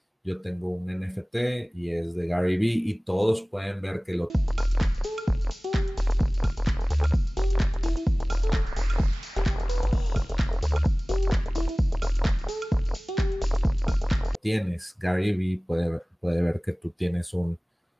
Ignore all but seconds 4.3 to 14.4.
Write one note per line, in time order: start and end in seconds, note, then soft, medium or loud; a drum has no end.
4.35 kick loud
4.35 tambourine medium
4.48 4.56 E1 loud
4.48 closed hi-hat medium
4.48 tambourine soft
4.58 5.03 E1 loud
4.58 open hi-hat loud
4.58 ride medium
4.58 tambourine medium
4.58 high woodblock medium
4.71 closed hi-hat medium
4.71 tambourine soft
4.81 kick loud
4.81 clap loud
4.81 tambourine medium
4.81 high woodblock medium
4.95 closed hi-hat soft
4.95 tambourine soft
5.04 5.24 A4 medium
5.04 open hi-hat medium
5.04 ride medium
5.04 tambourine medium
5.18 closed hi-hat medium
5.18 tambourine soft
5.18 high woodblock medium
5.28 5.49 E1 loud
5.28 kick loud
5.28 tambourine soft
5.41 closed hi-hat soft
5.41 tambourine soft
5.51 open hi-hat loud
5.51 ride medium
5.51 tambourine loud
5.64 5.97 G4 medium
5.64 closed hi-hat medium
5.64 tambourine soft
5.74 kick loud
5.74 clap loud
5.74 tambourine medium
5.88 closed hi-hat medium
5.97 6.19 E1 loud
5.97 open hi-hat medium
5.97 ride medium
5.97 tambourine medium
6.11 closed hi-hat medium
6.11 tambourine soft
6.20 6.55 E1 loud
6.20 kick loud
6.20 tambourine soft
6.34 closed hi-hat medium
6.34 tambourine soft
6.44 kick medium
6.44 open hi-hat loud
6.44 ride medium
6.44 tambourine medium
6.44 high woodblock medium
6.57 6.89 E1 loud
6.57 closed hi-hat medium
6.57 tambourine soft
6.67 kick loud
6.67 clap loud
6.67 high woodblock medium
6.81 closed hi-hat soft
6.81 tambourine soft
6.90 7.12 D2 loud
6.90 open hi-hat medium
6.90 ride medium
6.90 tambourine medium
7.04 closed hi-hat medium
7.04 tambourine soft
7.04 high woodblock medium
7.14 kick loud
7.14 tambourine medium
7.27 closed hi-hat soft
7.27 tambourine soft
7.37 7.72 F1 loud
7.37 7.56 G4 medium
7.37 open hi-hat loud
7.37 ride medium
7.37 tambourine medium
7.50 closed hi-hat medium
7.50 tambourine soft
7.60 kick loud
7.60 clap loud
7.60 tambourine medium
7.74 7.95 E1 loud
7.74 closed hi-hat medium
7.83 7.92 E4 medium
7.83 open hi-hat medium
7.83 ride medium
7.83 tambourine medium
7.97 8.03 E4 medium
7.97 closed hi-hat medium
7.97 tambourine soft
8.07 kick loud
8.07 tambourine soft
8.07 noise sweep medium
8.20 8.28 E1 loud
8.20 closed hi-hat medium
8.20 tambourine soft
8.30 8.75 E1 loud
8.30 open hi-hat loud
8.30 ride medium
8.30 tambourine medium
8.30 high woodblock medium
8.43 8.61 A4 medium
8.43 closed hi-hat medium
8.43 tambourine soft
8.53 kick loud
8.53 clap loud
8.53 tambourine medium
8.53 high woodblock medium
8.67 closed hi-hat soft
8.67 tambourine soft
8.76 9.11 E1 loud
8.76 open hi-hat medium
8.76 ride medium
8.76 tambourine medium
8.90 closed hi-hat medium
8.90 high woodblock medium
9.00 kick loud
9.00 tambourine soft
9.13 closed hi-hat soft
9.13 tambourine soft
9.23 open hi-hat loud
9.23 ride medium
9.23 tambourine loud
9.36 9.81 E1 loud
9.36 9.43 G4 medium
9.36 clap soft
9.36 closed hi-hat medium
9.36 tambourine soft
9.46 9.55 G4 medium
9.46 kick loud
9.46 clap loud
9.46 tambourine medium
9.60 closed hi-hat medium
9.60 tambourine soft
9.69 10.16 B4 medium
9.69 open hi-hat medium
9.69 ride medium
9.69 tambourine medium
9.82 9.91 G1 loud
9.82 closed hi-hat medium
9.82 tambourine soft
9.93 10.27 E1 loud
9.93 kick loud
9.93 crash medium
9.93 tambourine medium
10.06 closed hi-hat medium
10.06 tambourine soft
10.16 kick medium
10.16 open hi-hat loud
10.16 ride medium
10.16 tambourine loud
10.16 high woodblock medium
10.29 10.61 E1 loud
10.29 closed hi-hat medium
10.29 tambourine soft
10.39 kick loud
10.39 clap loud
10.39 tambourine medium
10.39 high woodblock medium
10.53 closed hi-hat soft
10.53 tambourine soft
10.62 10.84 D2 loud
10.62 open hi-hat loud
10.62 ride medium
10.62 tambourine medium
10.76 closed hi-hat medium
10.76 tambourine soft
10.76 high woodblock medium
10.85 kick loud
10.85 tambourine medium
10.99 closed hi-hat soft
10.99 tambourine soft
11.09 11.44 F1 loud
11.09 11.29 G4 medium
11.09 open hi-hat loud
11.09 ride medium
11.09 tambourine medium
11.22 closed hi-hat medium
11.22 tambourine soft
11.32 kick loud
11.32 clap loud
11.32 tambourine soft
11.46 11.67 E1 loud
11.46 closed hi-hat medium
11.55 11.64 E4 medium
11.55 open hi-hat loud
11.55 ride medium
11.55 tambourine medium
11.69 11.75 E4 medium
11.69 closed hi-hat medium
11.69 tambourine soft
11.78 kick loud
11.78 tambourine medium
11.92 12.01 E1 loud
11.92 closed hi-hat medium
11.92 tambourine soft
12.02 12.47 E1 loud
12.02 open hi-hat loud
12.02 ride medium
12.02 tambourine loud
12.02 high woodblock medium
12.15 closed hi-hat medium
12.15 tambourine soft
12.25 kick loud
12.25 clap loud
12.25 tambourine medium
12.25 high woodblock medium
12.39 closed hi-hat soft
12.39 tambourine soft
12.49 12.68 A4 medium
12.49 open hi-hat loud
12.49 ride medium
12.49 tambourine medium
12.62 closed hi-hat medium
12.62 tambourine soft
12.62 high woodblock medium
12.72 12.94 E1 loud
12.72 kick loud
12.72 tambourine medium
12.85 closed hi-hat soft
12.85 tambourine soft
12.94 open hi-hat loud
12.94 ride medium
12.94 tambourine medium
13.08 13.42 G4 loud
13.08 closed hi-hat medium
13.08 tambourine soft
13.18 kick loud
13.18 clap loud
13.18 tambourine medium
13.32 closed hi-hat medium
13.42 13.63 E1 loud
13.42 open hi-hat loud
13.42 ride medium
13.42 tambourine medium
13.55 closed hi-hat medium
13.55 tambourine soft
13.65 13.99 E1 loud
13.65 kick loud
13.65 tambourine medium
13.78 closed hi-hat medium
13.78 tambourine soft
13.88 kick medium
13.88 open hi-hat loud
13.88 ride medium
13.88 tambourine medium
13.88 high woodblock medium
14.02 14.33 E1 loud
14.02 closed hi-hat medium
14.02 tambourine soft
14.11 kick loud
14.11 clap loud
14.11 tambourine medium
14.11 high woodblock medium
14.25 closed hi-hat soft
14.25 tambourine soft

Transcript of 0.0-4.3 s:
yo tengo un NFT y es de Gary Vee y todos pueden ver que lo